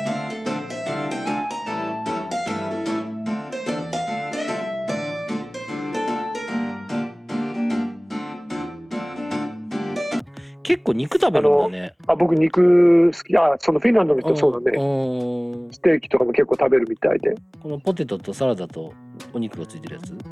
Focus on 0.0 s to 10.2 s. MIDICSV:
0, 0, Header, 1, 5, 480
1, 0, Start_track
1, 0, Key_signature, -1, "minor"
1, 0, Tempo, 402414
1, 62, Time_signature, 4, 2, 24, 8
1, 12161, End_track
2, 0, Start_track
2, 0, Title_t, "Steel-string acoustic guitar"
2, 0, Program_c, 0, 25
2, 78, Note_on_c, 0, 77, 91
2, 356, Note_off_c, 0, 77, 0
2, 359, Note_on_c, 0, 69, 68
2, 537, Note_off_c, 0, 69, 0
2, 553, Note_on_c, 0, 72, 68
2, 833, Note_off_c, 0, 72, 0
2, 837, Note_on_c, 0, 76, 89
2, 1029, Note_off_c, 0, 76, 0
2, 1029, Note_on_c, 0, 77, 84
2, 1311, Note_off_c, 0, 77, 0
2, 1328, Note_on_c, 0, 79, 94
2, 1509, Note_off_c, 0, 79, 0
2, 1509, Note_on_c, 0, 80, 81
2, 1790, Note_off_c, 0, 80, 0
2, 1796, Note_on_c, 0, 82, 103
2, 1991, Note_off_c, 0, 82, 0
2, 1991, Note_on_c, 0, 81, 83
2, 2755, Note_off_c, 0, 81, 0
2, 2760, Note_on_c, 0, 77, 97
2, 2935, Note_off_c, 0, 77, 0
2, 2951, Note_on_c, 0, 76, 95
2, 3763, Note_off_c, 0, 76, 0
2, 4203, Note_on_c, 0, 72, 81
2, 4370, Note_off_c, 0, 72, 0
2, 4395, Note_on_c, 0, 74, 90
2, 4661, Note_off_c, 0, 74, 0
2, 4687, Note_on_c, 0, 77, 108
2, 5161, Note_off_c, 0, 77, 0
2, 5166, Note_on_c, 0, 76, 100
2, 5831, Note_off_c, 0, 76, 0
2, 5836, Note_on_c, 0, 74, 100
2, 6274, Note_off_c, 0, 74, 0
2, 6610, Note_on_c, 0, 72, 85
2, 7086, Note_off_c, 0, 72, 0
2, 7091, Note_on_c, 0, 69, 77
2, 7530, Note_off_c, 0, 69, 0
2, 7572, Note_on_c, 0, 70, 75
2, 8182, Note_off_c, 0, 70, 0
2, 11880, Note_on_c, 0, 74, 83
2, 12050, Note_off_c, 0, 74, 0
2, 12073, Note_on_c, 0, 76, 85
2, 12161, Note_off_c, 0, 76, 0
2, 12161, End_track
3, 0, Start_track
3, 0, Title_t, "Steel-string acoustic guitar"
3, 0, Program_c, 1, 25
3, 62, Note_on_c, 1, 50, 70
3, 70, Note_on_c, 1, 53, 73
3, 71, Note_on_c, 1, 60, 77
3, 71, Note_on_c, 1, 62, 69
3, 75, Note_on_c, 1, 69, 76
3, 309, Note_off_c, 1, 50, 0
3, 313, Note_off_c, 1, 53, 0
3, 314, Note_off_c, 1, 60, 0
3, 314, Note_off_c, 1, 62, 0
3, 315, Note_off_c, 1, 69, 0
3, 547, Note_on_c, 1, 50, 86
3, 550, Note_on_c, 1, 53, 92
3, 552, Note_on_c, 1, 62, 101
3, 554, Note_on_c, 1, 60, 101
3, 558, Note_on_c, 1, 69, 98
3, 675, Note_off_c, 1, 50, 0
3, 677, Note_off_c, 1, 53, 0
3, 678, Note_off_c, 1, 62, 0
3, 679, Note_off_c, 1, 60, 0
3, 680, Note_off_c, 1, 69, 0
3, 1021, Note_on_c, 1, 50, 68
3, 1031, Note_on_c, 1, 53, 74
3, 1031, Note_on_c, 1, 62, 65
3, 1033, Note_on_c, 1, 60, 69
3, 1034, Note_on_c, 1, 69, 74
3, 1268, Note_off_c, 1, 50, 0
3, 1273, Note_off_c, 1, 53, 0
3, 1273, Note_off_c, 1, 62, 0
3, 1274, Note_off_c, 1, 60, 0
3, 1274, Note_off_c, 1, 69, 0
3, 1324, Note_on_c, 1, 69, 53
3, 1337, Note_on_c, 1, 62, 47
3, 1345, Note_on_c, 1, 60, 43
3, 1497, Note_off_c, 1, 69, 0
3, 1503, Note_off_c, 1, 62, 0
3, 1504, Note_off_c, 1, 60, 0
3, 1508, Note_on_c, 1, 50, 86
3, 1515, Note_on_c, 1, 53, 112
3, 1516, Note_on_c, 1, 62, 99
3, 1518, Note_on_c, 1, 60, 97
3, 1520, Note_on_c, 1, 69, 105
3, 1634, Note_off_c, 1, 50, 0
3, 1638, Note_off_c, 1, 53, 0
3, 1639, Note_off_c, 1, 62, 0
3, 1640, Note_off_c, 1, 60, 0
3, 1640, Note_off_c, 1, 69, 0
3, 1984, Note_on_c, 1, 52, 74
3, 1987, Note_on_c, 1, 55, 79
3, 1990, Note_on_c, 1, 61, 71
3, 1995, Note_on_c, 1, 69, 81
3, 1998, Note_on_c, 1, 64, 71
3, 2228, Note_off_c, 1, 52, 0
3, 2230, Note_off_c, 1, 55, 0
3, 2232, Note_off_c, 1, 61, 0
3, 2234, Note_off_c, 1, 69, 0
3, 2235, Note_off_c, 1, 64, 0
3, 2453, Note_on_c, 1, 55, 87
3, 2456, Note_on_c, 1, 52, 89
3, 2458, Note_on_c, 1, 61, 87
3, 2458, Note_on_c, 1, 64, 97
3, 2460, Note_on_c, 1, 69, 87
3, 2586, Note_off_c, 1, 55, 0
3, 2588, Note_off_c, 1, 52, 0
3, 2589, Note_off_c, 1, 61, 0
3, 2589, Note_off_c, 1, 64, 0
3, 2590, Note_off_c, 1, 69, 0
3, 2928, Note_on_c, 1, 52, 68
3, 2933, Note_on_c, 1, 55, 64
3, 2934, Note_on_c, 1, 61, 67
3, 2937, Note_on_c, 1, 64, 69
3, 2937, Note_on_c, 1, 69, 86
3, 3180, Note_off_c, 1, 52, 0
3, 3182, Note_off_c, 1, 55, 0
3, 3183, Note_off_c, 1, 61, 0
3, 3184, Note_off_c, 1, 64, 0
3, 3185, Note_off_c, 1, 69, 0
3, 3229, Note_on_c, 1, 69, 54
3, 3237, Note_on_c, 1, 64, 45
3, 3242, Note_on_c, 1, 61, 40
3, 3400, Note_off_c, 1, 64, 0
3, 3402, Note_off_c, 1, 61, 0
3, 3405, Note_off_c, 1, 69, 0
3, 3407, Note_on_c, 1, 55, 91
3, 3408, Note_on_c, 1, 52, 106
3, 3415, Note_on_c, 1, 64, 103
3, 3417, Note_on_c, 1, 61, 102
3, 3419, Note_on_c, 1, 69, 96
3, 3543, Note_off_c, 1, 55, 0
3, 3544, Note_off_c, 1, 52, 0
3, 3547, Note_off_c, 1, 64, 0
3, 3548, Note_off_c, 1, 61, 0
3, 3549, Note_off_c, 1, 69, 0
3, 3888, Note_on_c, 1, 53, 66
3, 3889, Note_on_c, 1, 50, 67
3, 3890, Note_on_c, 1, 60, 64
3, 3895, Note_on_c, 1, 62, 65
3, 3897, Note_on_c, 1, 69, 69
3, 4140, Note_off_c, 1, 50, 0
3, 4140, Note_off_c, 1, 53, 0
3, 4141, Note_off_c, 1, 60, 0
3, 4143, Note_off_c, 1, 62, 0
3, 4144, Note_off_c, 1, 69, 0
3, 4366, Note_on_c, 1, 50, 75
3, 4366, Note_on_c, 1, 53, 76
3, 4369, Note_on_c, 1, 69, 90
3, 4370, Note_on_c, 1, 60, 83
3, 4374, Note_on_c, 1, 62, 94
3, 4502, Note_off_c, 1, 53, 0
3, 4503, Note_off_c, 1, 50, 0
3, 4504, Note_off_c, 1, 60, 0
3, 4504, Note_off_c, 1, 69, 0
3, 4507, Note_off_c, 1, 62, 0
3, 4855, Note_on_c, 1, 50, 61
3, 4860, Note_on_c, 1, 53, 63
3, 4860, Note_on_c, 1, 60, 59
3, 4864, Note_on_c, 1, 69, 67
3, 4866, Note_on_c, 1, 62, 67
3, 5104, Note_off_c, 1, 50, 0
3, 5106, Note_off_c, 1, 53, 0
3, 5106, Note_off_c, 1, 60, 0
3, 5108, Note_off_c, 1, 69, 0
3, 5109, Note_off_c, 1, 62, 0
3, 5144, Note_on_c, 1, 69, 42
3, 5156, Note_on_c, 1, 62, 45
3, 5161, Note_on_c, 1, 60, 35
3, 5326, Note_off_c, 1, 69, 0
3, 5332, Note_off_c, 1, 62, 0
3, 5334, Note_off_c, 1, 60, 0
3, 5339, Note_on_c, 1, 50, 84
3, 5345, Note_on_c, 1, 53, 98
3, 5345, Note_on_c, 1, 62, 99
3, 5346, Note_on_c, 1, 60, 96
3, 5348, Note_on_c, 1, 69, 98
3, 5469, Note_off_c, 1, 50, 0
3, 5472, Note_off_c, 1, 53, 0
3, 5472, Note_off_c, 1, 62, 0
3, 5473, Note_off_c, 1, 60, 0
3, 5474, Note_off_c, 1, 69, 0
3, 5817, Note_on_c, 1, 50, 69
3, 5821, Note_on_c, 1, 53, 67
3, 5823, Note_on_c, 1, 60, 66
3, 5827, Note_on_c, 1, 62, 64
3, 5827, Note_on_c, 1, 69, 70
3, 6065, Note_off_c, 1, 50, 0
3, 6067, Note_off_c, 1, 53, 0
3, 6068, Note_off_c, 1, 60, 0
3, 6070, Note_off_c, 1, 62, 0
3, 6070, Note_off_c, 1, 69, 0
3, 6300, Note_on_c, 1, 50, 73
3, 6305, Note_on_c, 1, 62, 89
3, 6306, Note_on_c, 1, 53, 77
3, 6306, Note_on_c, 1, 60, 79
3, 6307, Note_on_c, 1, 69, 83
3, 6430, Note_off_c, 1, 50, 0
3, 6433, Note_off_c, 1, 53, 0
3, 6433, Note_off_c, 1, 60, 0
3, 6433, Note_off_c, 1, 62, 0
3, 6434, Note_off_c, 1, 69, 0
3, 6776, Note_on_c, 1, 50, 66
3, 6781, Note_on_c, 1, 53, 63
3, 6782, Note_on_c, 1, 60, 64
3, 6787, Note_on_c, 1, 62, 72
3, 6789, Note_on_c, 1, 69, 61
3, 7025, Note_off_c, 1, 50, 0
3, 7028, Note_off_c, 1, 53, 0
3, 7028, Note_off_c, 1, 60, 0
3, 7030, Note_off_c, 1, 62, 0
3, 7031, Note_off_c, 1, 69, 0
3, 7069, Note_on_c, 1, 69, 46
3, 7074, Note_on_c, 1, 62, 49
3, 7082, Note_on_c, 1, 60, 42
3, 7235, Note_off_c, 1, 60, 0
3, 7240, Note_off_c, 1, 62, 0
3, 7241, Note_off_c, 1, 69, 0
3, 7246, Note_on_c, 1, 50, 89
3, 7246, Note_on_c, 1, 53, 98
3, 7250, Note_on_c, 1, 60, 93
3, 7254, Note_on_c, 1, 62, 87
3, 7255, Note_on_c, 1, 69, 102
3, 7384, Note_off_c, 1, 50, 0
3, 7384, Note_off_c, 1, 53, 0
3, 7385, Note_off_c, 1, 60, 0
3, 7388, Note_off_c, 1, 62, 0
3, 7388, Note_off_c, 1, 69, 0
3, 7720, Note_on_c, 1, 50, 70
3, 7725, Note_on_c, 1, 53, 65
3, 7731, Note_on_c, 1, 58, 72
3, 7731, Note_on_c, 1, 62, 73
3, 7735, Note_on_c, 1, 67, 73
3, 7978, Note_off_c, 1, 50, 0
3, 7980, Note_off_c, 1, 53, 0
3, 7983, Note_off_c, 1, 58, 0
3, 7983, Note_off_c, 1, 62, 0
3, 7985, Note_off_c, 1, 67, 0
3, 8218, Note_on_c, 1, 50, 73
3, 8220, Note_on_c, 1, 53, 85
3, 8220, Note_on_c, 1, 58, 82
3, 8228, Note_on_c, 1, 62, 94
3, 8231, Note_on_c, 1, 67, 88
3, 8350, Note_off_c, 1, 50, 0
3, 8351, Note_off_c, 1, 53, 0
3, 8351, Note_off_c, 1, 58, 0
3, 8355, Note_off_c, 1, 62, 0
3, 8356, Note_off_c, 1, 67, 0
3, 8691, Note_on_c, 1, 50, 59
3, 8695, Note_on_c, 1, 53, 68
3, 8697, Note_on_c, 1, 58, 74
3, 8701, Note_on_c, 1, 62, 72
3, 8704, Note_on_c, 1, 67, 77
3, 8943, Note_off_c, 1, 50, 0
3, 8945, Note_off_c, 1, 53, 0
3, 8946, Note_off_c, 1, 58, 0
3, 8948, Note_off_c, 1, 62, 0
3, 8950, Note_off_c, 1, 67, 0
3, 8994, Note_on_c, 1, 67, 49
3, 9003, Note_on_c, 1, 62, 49
3, 9008, Note_on_c, 1, 58, 42
3, 9172, Note_off_c, 1, 67, 0
3, 9177, Note_off_c, 1, 62, 0
3, 9179, Note_off_c, 1, 58, 0
3, 9182, Note_on_c, 1, 50, 85
3, 9186, Note_on_c, 1, 53, 95
3, 9189, Note_on_c, 1, 62, 94
3, 9193, Note_on_c, 1, 58, 88
3, 9198, Note_on_c, 1, 67, 102
3, 9312, Note_off_c, 1, 50, 0
3, 9314, Note_off_c, 1, 53, 0
3, 9316, Note_off_c, 1, 62, 0
3, 9318, Note_off_c, 1, 58, 0
3, 9320, Note_off_c, 1, 67, 0
3, 9663, Note_on_c, 1, 50, 65
3, 9668, Note_on_c, 1, 53, 69
3, 9668, Note_on_c, 1, 62, 69
3, 9670, Note_on_c, 1, 60, 74
3, 9677, Note_on_c, 1, 69, 81
3, 9909, Note_off_c, 1, 50, 0
3, 9912, Note_off_c, 1, 53, 0
3, 9912, Note_off_c, 1, 62, 0
3, 9913, Note_off_c, 1, 60, 0
3, 9917, Note_off_c, 1, 69, 0
3, 10139, Note_on_c, 1, 50, 77
3, 10140, Note_on_c, 1, 53, 85
3, 10142, Note_on_c, 1, 60, 83
3, 10143, Note_on_c, 1, 62, 82
3, 10144, Note_on_c, 1, 69, 91
3, 10271, Note_off_c, 1, 50, 0
3, 10271, Note_off_c, 1, 53, 0
3, 10272, Note_off_c, 1, 60, 0
3, 10273, Note_off_c, 1, 62, 0
3, 10273, Note_off_c, 1, 69, 0
3, 10630, Note_on_c, 1, 50, 60
3, 10630, Note_on_c, 1, 53, 59
3, 10633, Note_on_c, 1, 60, 62
3, 10633, Note_on_c, 1, 69, 74
3, 10639, Note_on_c, 1, 62, 66
3, 10873, Note_off_c, 1, 50, 0
3, 10873, Note_off_c, 1, 53, 0
3, 10874, Note_off_c, 1, 69, 0
3, 10875, Note_off_c, 1, 60, 0
3, 10878, Note_off_c, 1, 62, 0
3, 10926, Note_on_c, 1, 69, 50
3, 10934, Note_on_c, 1, 62, 38
3, 10940, Note_on_c, 1, 60, 38
3, 11092, Note_off_c, 1, 60, 0
3, 11093, Note_off_c, 1, 69, 0
3, 11097, Note_off_c, 1, 62, 0
3, 11103, Note_on_c, 1, 50, 80
3, 11106, Note_on_c, 1, 60, 77
3, 11108, Note_on_c, 1, 69, 91
3, 11109, Note_on_c, 1, 53, 80
3, 11111, Note_on_c, 1, 62, 107
3, 11233, Note_off_c, 1, 50, 0
3, 11235, Note_off_c, 1, 60, 0
3, 11235, Note_off_c, 1, 69, 0
3, 11236, Note_off_c, 1, 53, 0
3, 11237, Note_off_c, 1, 62, 0
3, 11580, Note_on_c, 1, 50, 63
3, 11585, Note_on_c, 1, 53, 72
3, 11586, Note_on_c, 1, 58, 65
3, 11589, Note_on_c, 1, 62, 72
3, 11590, Note_on_c, 1, 67, 76
3, 11828, Note_off_c, 1, 50, 0
3, 11831, Note_off_c, 1, 53, 0
3, 11831, Note_off_c, 1, 58, 0
3, 11833, Note_off_c, 1, 62, 0
3, 11833, Note_off_c, 1, 67, 0
3, 12059, Note_on_c, 1, 50, 77
3, 12064, Note_on_c, 1, 58, 85
3, 12065, Note_on_c, 1, 53, 87
3, 12067, Note_on_c, 1, 62, 87
3, 12067, Note_on_c, 1, 67, 93
3, 12161, Note_off_c, 1, 50, 0
3, 12161, Note_off_c, 1, 53, 0
3, 12161, Note_off_c, 1, 58, 0
3, 12161, Note_off_c, 1, 62, 0
3, 12161, Note_off_c, 1, 67, 0
3, 12161, End_track
4, 0, Start_track
4, 0, Title_t, "Upright bass"
4, 0, Program_c, 2, 32
4, 62, Note_on_c, 2, 38, 93
4, 527, Note_off_c, 2, 38, 0
4, 543, Note_on_c, 2, 34, 80
4, 1007, Note_off_c, 2, 34, 0
4, 1027, Note_on_c, 2, 36, 93
4, 1488, Note_off_c, 2, 36, 0
4, 1499, Note_on_c, 2, 38, 87
4, 1964, Note_off_c, 2, 38, 0
4, 1980, Note_on_c, 2, 45, 93
4, 2444, Note_off_c, 2, 45, 0
4, 2461, Note_on_c, 2, 41, 82
4, 2924, Note_off_c, 2, 41, 0
4, 2935, Note_on_c, 2, 43, 86
4, 3401, Note_off_c, 2, 43, 0
4, 3415, Note_on_c, 2, 45, 98
4, 3881, Note_off_c, 2, 45, 0
4, 3894, Note_on_c, 2, 38, 82
4, 4361, Note_off_c, 2, 38, 0
4, 4378, Note_on_c, 2, 40, 84
4, 4843, Note_off_c, 2, 40, 0
4, 4855, Note_on_c, 2, 38, 84
4, 5322, Note_off_c, 2, 38, 0
4, 5337, Note_on_c, 2, 36, 87
4, 5803, Note_off_c, 2, 36, 0
4, 5818, Note_on_c, 2, 33, 83
4, 6284, Note_off_c, 2, 33, 0
4, 6295, Note_on_c, 2, 34, 82
4, 6762, Note_off_c, 2, 34, 0
4, 6775, Note_on_c, 2, 36, 76
4, 7243, Note_off_c, 2, 36, 0
4, 7254, Note_on_c, 2, 38, 83
4, 7717, Note_off_c, 2, 38, 0
4, 7724, Note_on_c, 2, 43, 86
4, 8198, Note_off_c, 2, 43, 0
4, 8213, Note_on_c, 2, 46, 83
4, 8682, Note_off_c, 2, 46, 0
4, 8699, Note_on_c, 2, 41, 74
4, 9165, Note_off_c, 2, 41, 0
4, 9182, Note_on_c, 2, 43, 86
4, 9647, Note_off_c, 2, 43, 0
4, 9664, Note_on_c, 2, 38, 79
4, 10128, Note_off_c, 2, 38, 0
4, 10145, Note_on_c, 2, 40, 86
4, 10608, Note_off_c, 2, 40, 0
4, 10622, Note_on_c, 2, 41, 86
4, 11087, Note_off_c, 2, 41, 0
4, 11097, Note_on_c, 2, 45, 88
4, 11565, Note_off_c, 2, 45, 0
4, 11582, Note_on_c, 2, 43, 82
4, 11856, Note_off_c, 2, 43, 0
4, 12062, Note_on_c, 2, 41, 89
4, 12161, Note_off_c, 2, 41, 0
4, 12161, End_track
5, 0, Start_track
5, 0, Title_t, "Muted upright bass strokes"
5, 11883, Note_on_c, 9, 29, 37
5, 12003, Note_off_c, 9, 29, 0
5, 12161, End_track
0, 0, End_of_file